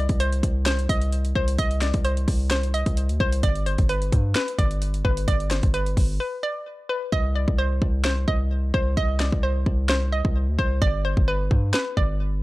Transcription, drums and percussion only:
0.09 kick medium
0.09 closed hi-hat medium
0.20 closed hi-hat medium
0.32 closed hi-hat medium
0.43 kick loud
0.43 closed hi-hat medium
0.65 finger snap medium
0.65 snare loud
0.65 closed hi-hat medium
0.79 closed hi-hat medium
0.89 kick loud
0.89 closed hi-hat medium
1.02 closed hi-hat medium
1.12 closed hi-hat medium
1.25 closed hi-hat medium
1.35 kick medium
1.48 closed hi-hat medium
1.58 kick loud
1.58 closed hi-hat loud
1.71 closed hi-hat medium
1.81 finger snap medium
1.81 snare medium
1.81 closed hi-hat medium
1.94 kick loud
1.94 closed hi-hat medium
2.05 closed hi-hat medium
2.17 closed hi-hat medium
2.28 kick loud
2.28 open hi-hat medium
2.50 finger snap medium
2.50 snare loud
2.50 closed hi-hat medium
2.63 closed hi-hat medium
2.74 closed hi-hat medium
2.86 kick loud
2.86 closed hi-hat medium
2.97 closed hi-hat medium
3.09 closed hi-hat medium
3.20 kick loud
3.32 closed hi-hat medium
3.43 kick loud
3.43 closed hi-hat loud
3.55 closed hi-hat medium
3.66 closed hi-hat medium
3.78 kick loud
3.78 closed hi-hat medium
3.89 closed hi-hat medium
4.02 closed hi-hat medium
4.12 kick loud
4.12 closed hi-hat medium
4.35 finger snap medium
4.35 snare loud
4.35 closed hi-hat medium
4.48 closed hi-hat medium
4.59 kick loud
4.59 closed hi-hat medium
4.71 closed hi-hat medium
4.82 closed hi-hat medium
4.94 closed hi-hat medium
5.05 kick medium
5.17 closed hi-hat medium
5.28 kick loud
5.28 closed hi-hat loud
5.40 closed hi-hat medium
5.50 finger snap medium
5.50 snare medium
5.50 closed hi-hat medium
5.63 kick loud
5.63 closed hi-hat medium
5.74 closed hi-hat medium
5.86 closed hi-hat medium
5.97 kick loud
5.97 open hi-hat medium
7.12 kick loud
7.48 kick medium
7.82 kick medium
8.04 finger snap medium
8.04 snare loud
8.28 kick medium
8.74 kick medium
8.97 kick loud
9.19 finger snap medium
9.19 snare medium
9.32 kick medium
9.66 kick medium
9.89 finger snap medium
9.89 snare loud
10.25 kick medium
10.59 kick medium
10.82 kick loud
11.17 kick loud
11.51 kick loud
11.73 finger snap medium
11.73 snare loud
11.97 kick loud

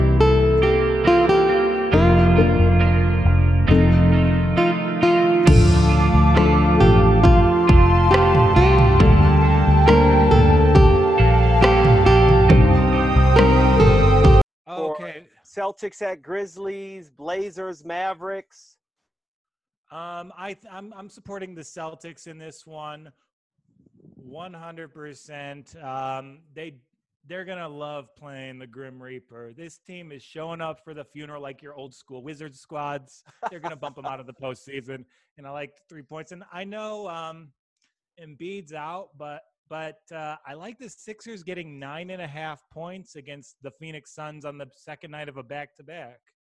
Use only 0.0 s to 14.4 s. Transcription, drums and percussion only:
5.47 kick medium
5.47 floor tom medium
5.47 crash medium
6.37 cross-stick medium
6.81 floor tom soft
7.25 kick medium
7.25 floor tom medium
7.69 kick medium
8.14 cross-stick medium
8.35 floor tom medium
8.79 floor tom medium
9.00 kick medium
9.00 floor tom medium
9.89 cross-stick medium
10.31 floor tom soft
10.76 kick medium
10.76 floor tom medium
11.64 cross-stick medium
11.85 floor tom medium
12.29 floor tom medium
12.50 kick medium
12.50 floor tom loud
13.39 cross-stick medium
13.81 floor tom medium
14.25 kick medium
14.25 floor tom medium

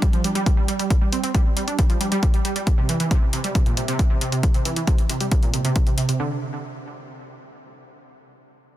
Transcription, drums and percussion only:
0.02 kick loud
0.02 closed hi-hat medium
0.13 closed hi-hat soft
0.24 closed hi-hat medium
0.35 closed hi-hat soft
0.46 kick loud
0.46 closed hi-hat medium
0.68 closed hi-hat medium
0.79 closed hi-hat soft
0.90 kick loud
0.90 closed hi-hat medium
1.12 closed hi-hat medium
1.24 closed hi-hat medium
1.35 kick loud
1.35 closed hi-hat medium
1.57 closed hi-hat medium
1.68 closed hi-hat soft
1.79 kick loud
1.79 closed hi-hat medium
1.90 closed hi-hat soft
2.01 closed hi-hat medium
2.12 closed hi-hat medium
2.23 kick loud
2.23 closed hi-hat medium
2.34 closed hi-hat soft
2.45 closed hi-hat medium
2.56 closed hi-hat medium
2.67 kick loud
2.67 closed hi-hat medium
2.89 closed hi-hat medium
3.00 closed hi-hat medium
3.11 kick loud
3.11 closed hi-hat medium
3.33 closed hi-hat medium
3.44 closed hi-hat medium
3.55 kick loud
3.55 closed hi-hat medium
3.66 closed hi-hat soft
3.77 closed hi-hat medium
3.88 closed hi-hat medium
3.99 kick loud
3.99 closed hi-hat medium
4.21 closed hi-hat medium
4.32 closed hi-hat medium
4.43 kick loud
4.43 closed hi-hat medium
4.54 closed hi-hat soft
4.65 closed hi-hat medium
4.76 closed hi-hat medium
4.87 kick loud
4.87 closed hi-hat medium
4.98 closed hi-hat soft
5.09 closed hi-hat medium
5.20 closed hi-hat medium
5.32 kick loud
5.32 closed hi-hat medium
5.43 closed hi-hat soft
5.54 closed hi-hat medium
5.65 closed hi-hat medium
5.76 kick loud
5.76 closed hi-hat medium
5.87 closed hi-hat soft
5.98 closed hi-hat medium
6.09 closed hi-hat medium

